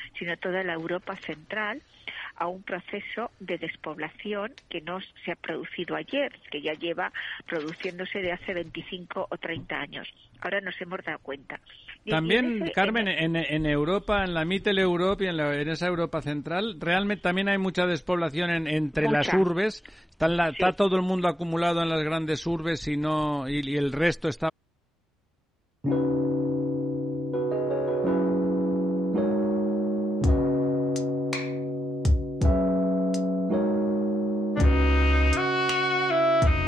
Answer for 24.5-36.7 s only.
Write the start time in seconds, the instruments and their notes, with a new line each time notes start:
25.84 tine electric piano C#3 C#4 D#4
25.90 tine electric piano F#4 B4
27.33 tine electric piano F#4 B4
27.51 tine electric piano G#4 D#5
27.70 tine electric piano G#4 C#5
27.88 tine electric piano F#4 B4
28.04 tine electric piano F#3 C#4 E4 G#4
28.08 tine electric piano B4
29.14 tine electric piano G#3 D#4 F#4 A#4
29.18 tine electric piano C#5
30.21 tine electric piano C#3 C#4, kick, closed hi-hat
30.25 tine electric piano F#4 B4 D#5
30.96 closed hi-hat
31.33 finger snap, closed hi-hat
32.05 kick, closed hi-hat
32.41 tine electric piano F#3 C#4 G#4 B4 E5, kick, closed hi-hat
33.14 closed hi-hat
33.49 tine electric piano G#3 D#4 F#4 A#4
33.53 tine electric piano C#5
34.56 tine electric piano C#3 C#4, tenor saxophone D4, kick, closed hi-hat
34.61 fingered electric bass C#2, tenor saxophone D#4, tine electric piano F#4 B4
34.65 tine electric piano D#5
35.33 closed hi-hat
35.37 tenor saxophone F#4
35.69 finger snap, closed hi-hat
36.10 tenor saxophone E4
36.42 fingered electric bass F1, kick, closed hi-hat
36.47 tenor saxophone D#4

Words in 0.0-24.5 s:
sino toda la Europa central a un proceso de despoblación que no se ha producido ayer, que ya lleva produciéndose de hace 25 o 30 años. Ahora nos hemos dado cuenta. también, Carmen, en, Europa, en la Mittel Europe y en, esa Europa central, realmente también hay mucha despoblación entre las urbes. Está, todo el mundo acumulado en las grandes urbes y, no, y el resto está